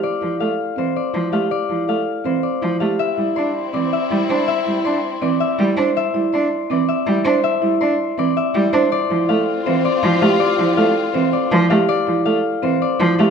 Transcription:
<<
  \new Staff \with { instrumentName = "Harp" } { \time 4/4 \key d \minor \tempo 4 = 162 <c'' d'' f'' c'''>4 f''4 c''8 d''4 f''8 | d''4 f''4 c''8 d''4 f''8 | e''4 c'''4 d''8 e''4 c'''8 | e''4 c'''4 d''8 e''4 c'''8 |
e''4 c'''4 d''8 e''4 c'''8 | e''4 c'''4 d''8 e''4 c'''8 | d''4 f''4 c''8 d''4 f''8 | d''4 f''4 c''8 d''4 f''8 |
d''4 f''4 c''8 d''4 f''8 | }
  \new Staff \with { instrumentName = "Marimba" } { \time 4/4 \key d \minor r8 e'8 a'8 r8 c'8 r8 e'8 g'8 | r8 e'8 a'8 r8 c'8 r8 e'8 g'8 | r8 e'8 d''8 r8 c'8 r8 e'8 c''8 | r8 e'8 d''8 r8 c'8 r8 e'8 c''8 |
r8 e'8 d''8 r8 c'8 r8 e'8 c''8 | r8 e'8 d''8 r8 c'8 r8 e'8 c''8 | r8 e'8 a'8 r8 c'8 r8 e'8 g'8 | r8 e'8 a'8 r8 c'8 r8 e'8 g'8 |
r8 e'8 a'8 r8 c'8 r8 e'8 g'8 | }
  \new Staff \with { instrumentName = "Violin section" } { \time 4/4 \key d \minor r1 | r1 | <c' e'>1~ | <c' e'>2.~ <c' e'>8 r8 |
r1 | r1 | <c' f'>1~ | <c' f'>2.~ <c' f'>8 r8 |
r1 | }
  \new Staff \with { instrumentName = "Cello" } { \clef bass \time 4/4 \key d \minor r8 f8 a8 r8 e8 r8 f8 a8 | r8 f8 a8 r8 e8 r8 f8 a8 | r8 g8 d'8 r8 e8 r8 g8 d'8 | r8 g8 d'8 r8 e8 r8 g8 d'8 |
r8 g8 d'8 r8 e8 r8 g8 d'8 | r8 g8 d'8 r8 e8 r8 g8 d'8 | r8 f8 a8 r8 e8 r8 f8 a8 | r8 f8 a8 r8 e8 r8 f8 a8 |
r8 f8 a8 r8 e8 r8 f8 a8 | }
>>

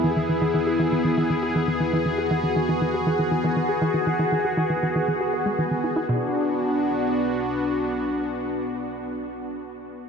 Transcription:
<<
  \new Staff \with { instrumentName = "Analog synth pad" } { \time 4/4 \key b \dorian \tempo 4 = 119 << { <b gis'>1~ | <b gis'>1~ | <b gis'>1 | <b d' fis'>1~ |
<b d' fis'>1 | } \\ { e'1 | fis'1~ | fis'1 | r1 |
r1 | } >> }
  \new Staff \with { instrumentName = "Synth arpeggio sound" } { \clef bass \time 4/4 \key b \dorian e16 e16 e16 e16 e16 gis'16 e16 e16 e16 e16 e16 gis'16 e16 e16 e16 e16 | e16 gis'16 e16 e16 e16 e16 e16 gis'16 e16 e16 e16 e16 e16 gis'16 e16 e16 | e16 e16 e16 gis'16 e16 e16 e16 e16 e16 gis'16 b'16 gis16 e16 e16 e'16 e'16 | b,8 r2. r8 |
r1 | }
  \new Staff \with { instrumentName = "Synth drone" } { \clef bass \time 4/4 \key b \dorian e,1~ | e,1~ | e,1 | b,,2. r4 |
r1 | }
>>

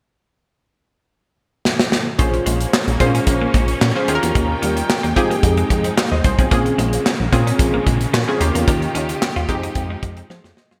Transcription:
<<
  \new Staff \with { instrumentName = "Analog polysynth" } { \time 4/4 \key bes \dorian \tempo 4 = 111 << { r1 | r1 | r2. f''16 <c'' ees''>16 <aes' c''>16 <f' aes'>16~ | <f' aes'>16 r2. r8. |
r2. <aes' c''>8 <c'' ees''>16 <aes' c''>16 | } \\ { r1 | <des' f' aes' c''>4 r8 <c' des' f' aes' c''>4~ <c' des' f' aes' c''>16 r8 <des' f' aes' c''>16 <des' f' g' aes' bes'>8~ | <des' f' g' aes' bes'>4 r8 <c' ees' g' aes'>4. r4 | <c' des' f' aes'>4 r8 <c' des' f' aes'>4~ <c' des' f' aes'>16 r8 <c' des' f' aes'>16 <bes des' f' g'>8~ |
<bes des' f' g'>4 r8 <aes c' ees' g'>4. r4 | } >> }
  \new Staff \with { instrumentName = "Clean electric guitar" } { \time 4/4 \key bes \dorian r1 | bes16 r16 aes16 r8. bes16 des'16 r16 bes16 aes16 r16 des'16 r8 bes16 | bes16 r16 g16 r8 bes16 r16 bes16 r16 aes16 r16 c'16 bes16 r8 c'16 | bes16 r16 aes16 r8. bes16 des'16 r16 bes16 aes16 r16 des'16 r8 bes16 |
bes16 r16 des'16 r8 f'16 r16 ees'16 r16 ees'16 r16 c'16 ees'16 r8 f'16 | }
  \new Staff \with { instrumentName = "String section" } { \time 4/4 \key bes \dorian r1 | <aes bes des'>2.~ <aes bes des'>8 <ees f' g''>8~ | <ees f' g''>4. <f aes ees'>2~ <f aes ees'>8 | <des aes bes>2.~ <des aes bes>8 <ees f' g'>8~ |
<ees f' g'>4. <f aes ees'>2~ <f aes ees'>8 | }
  \new Staff \with { instrumentName = "Analog synth bass" } { \clef bass \time 4/4 \key bes \dorian r1 | bes,,8 bes,,8 r16 bes,,16 bes,8 bes,,8 bes,,8 bes,16 r16 ees,16 e,16 | ees,8 ees,8 r16 ees,16 f8 f,8 f,8 r16 ees,16 c,16 ces,16 | bes,,8 bes,,8 r16 bes,,16 bes,8 bes,,8 bes,,8 bes,16 r16 ees,16 e,16 |
ees,8 ees,8 r16 ees,16 f,8 f,8 f,8 f16 f,16 r16 ges,16 | }
  \new DrumStaff \with { instrumentName = "Drums" } \drummode { \time 4/4 r4 r4 r4 sn16 sn16 sn8 | <hh bd>16 hh16 hh16 hh16 <hc sn>16 hh16 <hh bd>16 hh16 <hh bd>8 <hh bd>16 hh16 <hc sn>8 hh16 hh16 | <hh bd>8 hh16 hh16 <hc sn>16 hh16 <hh bd>16 hh16 <hh bd>16 hh16 <hh bd>16 hh16 <hc sn>8 <hh bd>16 <hh bd>16 | <hh bd>16 hh16 hh16 hh16 <hc sn>8 <hh bd>16 hh16 <hh bd>8 <hh bd>16 hh16 <hc sn>8 hh16 hh16 |
<hh bd>16 hh16 hh16 hh16 <hc sn>16 hh16 <hh bd>16 hh16 <hh bd>8 <hh bd>16 hh16 sn16 sn16 sn16 sn16 | }
>>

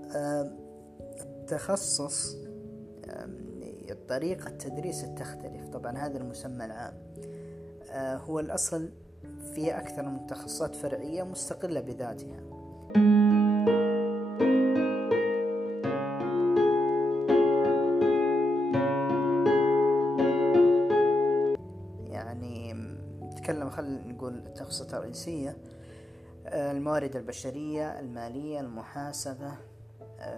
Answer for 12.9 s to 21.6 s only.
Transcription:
\new Staff \with { instrumentName = "Nylon-string guitar" } { \time 4/4 \key des \lydian \tempo 4 = 83 <aes c' ees' bes'>8 ees'8 bes'4 <c' ees' bes'>8 ees'8 bes'4 | des8 f'8 aes'4 <des' f' aes'>8 f'8 aes'4 | des8 f'8 aes'4 <des' f' aes'>8 f'8 aes'4 | }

